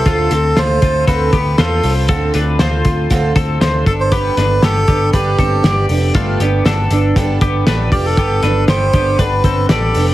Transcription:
<<
  \new Staff \with { instrumentName = "Melodica" } { \time 4/4 \key g \mixolydian \tempo 4 = 118 a'4 c''4 b'4 a'8. r16 | r2. r8 a'16 c''16 | b'4 a'4 g'4. r8 | r2. r8 g'16 a'16~ |
a'4 c''4 b'4 a'8. r16 | }
  \new Staff \with { instrumentName = "Clean electric guitar" } { \time 4/4 \key g \mixolydian <a f'>8 <c' a'>8 <a f'>8 <a f'>8 <c' a'>8 <b g'>8 <f' c''>4 | <c' a'>8 <d' b'>8 <f' c''>4. <c' a'>8 <f' c''>8 <d' a'>8 | <b g'>8 <d' b'>8 <b g'>8 <b g'>8 <d' b'>8 <c' a'>8 <g' d''>4 | <a f'>8 <b g'>8 <d' a'>4. <b g'>8 <d' b'>8 <f' d''>8 |
<b g'>8 <d' b'>8 <b g'>8 <b g'>8 <d' b'>8 <c' a'>8 <g' d''>4 | }
  \new Staff \with { instrumentName = "Twelve-string acoustic guitar" } { \time 4/4 \key g \mixolydian <d a c' f' a'>8 <c' f' a'>8 <a c' f' a'>8 <c' f' a'>8 <d a c' f' a'>8 <c' f' a'>8 <a c' f' a'>8 <c' f' a'>8 | <d a c' f' a'>8 <c' f' a'>8 <a c' f' a'>8 <c' f' a'>8 <d a c' f' a'>8 r8 <a c' f' a'>8 <b d' a'>8 | <g b d' a'>8 <b d' a'>8 <g b d' a'>8 <b d' a'>8 <g b d' a'>8 <b d' a'>8 <g b d' a'>8 <b d' a'>8 | <g b d' a'>8 <b d' a'>8 <g b d' a'>8 <b d' a'>8 <g b d' a'>8 <b d' a'>8 <g b d' a'>8 <b d' a'>8 |
<g b d' a'>8 <b d' a'>8 <g b d' a'>8 <b d' a'>8 <g b d' a'>8 <b d' a'>8 <g b d' a'>8 <b d' a'>8 | }
  \new Staff \with { instrumentName = "Picked electric bass" } { \clef bass \time 4/4 \key g \mixolydian d,8 d,8 d,8 d,8 d,8 d,8 e,8 c,8 | d,8 d,8 d,8 d,8 d,8 d,8 d,8 g,,8~ | g,,8 g,,8 g,,8 g,,8 g,,8 g,,8 g,,8 f,,8 | g,,8 g,,8 g,,8 g,,8 g,,8 g,,8 a,,8 f,,8 |
g,,8 g,,8 g,,8 g,,8 g,,8 g,,8 a,,8 f,,8 | }
  \new DrumStaff \with { instrumentName = "Drums" } \drummode { \time 4/4 <hh bd>8 hh8 <hh sn>8 <hh bd>8 <hh bd>8 <hh bd>8 <hh sn>8 hho8 | <hh bd>8 hh8 <hh sn>8 <hh bd>8 <hh bd>8 <hh bd>8 <hh sn>8 <hh bd>8 | <hh bd>8 <hh sn>8 <hh sn>8 <hh bd>8 <hh bd>8 <hh bd>8 <hh sn>8 hho8 | <hh bd>8 hh8 <hh sn>8 hh8 <hh bd>8 <hh bd>8 <hh sn>8 <hho bd>8 |
<hh bd>8 <hh sn>8 <hh sn>8 <hh bd>8 <hh bd>8 <hh bd>8 <hh sn>8 hho8 | }
>>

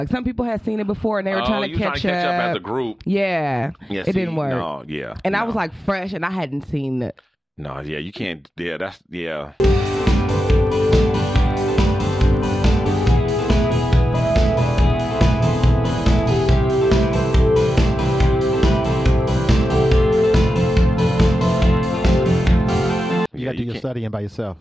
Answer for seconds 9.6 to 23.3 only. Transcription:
<<
  \new Staff \with { instrumentName = "Soft synth lead" } { \time 4/4 \key g \mixolydian \tempo 4 = 140 g'4 r8 b'8 a'4. g'8~ | g'8 r2. aes'8~ | aes'4. b'8 b'8 e''4 d''8 | e''2. r8 g'8~ |
g'4 r8 b'8 a'4. g'8~ | g'8 r2. a'8~ | a'4. c''8 c''8 a'4 b'8 | c''2. r4 | }
  \new Staff \with { instrumentName = "Clean electric guitar" } { \time 4/4 \key g \mixolydian <b g'>8. <c' a'>16 <d' b'>8 <c' a'>4 <d' b'>8 <d' a'>8 <d' b'>8 | <b g'>8. <c' a'>16 <d' b'>8 <c' a'>4 <d' b'>8 <d' a'>8 <b g'>8 | <b gis'>8. <c' a'>16 <e' b'>8 <b gis'>4 <d' b'>8 <e' a'>8 <d' b'>8 | <b gis'>8. <c' a'>16 <e' b'>8 <c' a'>4 <d' b'>8 <e' a'>8 <b gis'>8 |
<c' g'>8. <c' a'>16 <e' b'>8 <c' a'>4 <d' b'>8 <c' a'>8 <d' b'>8 | <c' g'>8. <c' a'>16 <e' b'>8 <c' a'>4 <d' b'>8 <c' a'>8 <b g'>8 | <c' g'>8. <c' a'>16 <f' b'>8 <c' a'>4 <d' b'>8 <c' a'>8 <e' c''>8 | <c' a'>8. <a f'>16 <c' g'>8 <a f'>4 <b g'>8 <c' a'>8 <c' a'>8 | }
  \new Staff \with { instrumentName = "Transistor combo organ" } { \time 4/4 \key g \mixolydian << { r1 | r1 | r1 | r1 |
r1 | r1 | r1 | r2 r8 f''8 g''8 a''8 | } \\ { <b d' g'>1~ | <b d' g'>1 | <b e' gis'>1~ | <b e' gis'>1 |
<c' e' g'>1~ | <c' e' g'>1 | <c' f' a'>1~ | <c' f' a'>1 | } >> }
  \new Staff \with { instrumentName = "Clean electric guitar" } { \time 4/4 \key g \mixolydian <g, d g b d'>8. <g b d'>8. <d g b d'>8 <d g b d'>8. <g, d g b d'>8. <g, d g b d'>8 | <g, d g b d'>8. <g b d'>8. <d g b d'>8 <d g b d'>8. <g, d g b d'>8. <g, d g b d'>8 | <e gis b e'>8. <gis b e'>8. <e gis b e'>8 <e gis b e'>8. <e gis b e'>8. <e gis b e'>8 | <e gis b e'>8. <gis b e'>8. <e gis b e'>8 <e gis b e'>8. <e gis b e'>8. <e gis b e'>8 |
<c e g c' e'>8. <g c' e'>8. <e g c' e'>8 <e g c' e'>8. <c e g c' e'>8. <c e g c' e'>8 | <c e g c' e'>8. <g c' e'>8. <e g c' e'>8 <e g c' e'>8. <c e g c' e'>8. <c e g c' e'>8 | <f a c' f'>8. <a c' f'>8. <f a c' f'>8 <f a c' f'>8. <f a c' f'>8. <f a c' f'>8 | <f a c' f'>8. <a c' f'>8. <f a c' f'>8 <f a c' f'>8. <f a c' f'>8. <f a c' f'>8 | }
  \new Staff \with { instrumentName = "Double bass" } { \clef bass \time 4/4 \key g \mixolydian g,,4 g,,8 g,,8 g,,8 g,,8 g,,8 g,,8 | g,,4 g,,8 g,,8 g,,8 g,,8 g,,8 g,,8 | e,,4 e,,8 e,,8 e,,8 e,,8 e,,8 e,,8 | e,,4 e,,8 e,,8 e,,8 e,,8 e,,8 e,,8 |
c,4 c,8 c,8 c,8 c,8 c,8 c,8 | c,4 c,8 c,8 c,8 c,8 c,8 c,8 | f,,4 f,,8 f,,8 f,,8 f,,8 f,,8 f,,8 | f,,4 f,,8 f,,8 f,,8 f,,8 r4 | }
  \new DrumStaff \with { instrumentName = "Drums" } \drummode { \time 4/4 <cymc bd>8 hho8 <hh bd sn>8 hho8 <hh bd>8 hho8 <hh bd sn>8 hho8 | <hh bd>8 hho8 <bd sn>8 hho8 <hh bd>8 hho8 <bd sn>8 hho8 | <hh bd>8 hho8 <hh bd sn>8 hho8 <hh bd>8 hho8 <hh bd sn>8 hho8 | <hh bd>8 hho8 <hh bd sn>8 hho8 <hh bd>8 hho8 <hh bd sn>8 hho8 |
<hh bd>8 hho8 <hh bd sn>8 hho8 <hh bd>8 hho8 <bd sn>8 hho8 | <hh bd>8 hho8 <hh bd sn>8 hho8 <hh bd>8 hho8 <hh bd sn>8 hho8 | <hh bd>8 hho8 <hh bd sn>8 hho8 <hh bd>8 hho8 <hh bd sn>8 hho8 | <hh bd>8 hho8 <hh bd sn>8 hho8 <hh bd>8 hho8 r4 | }
>>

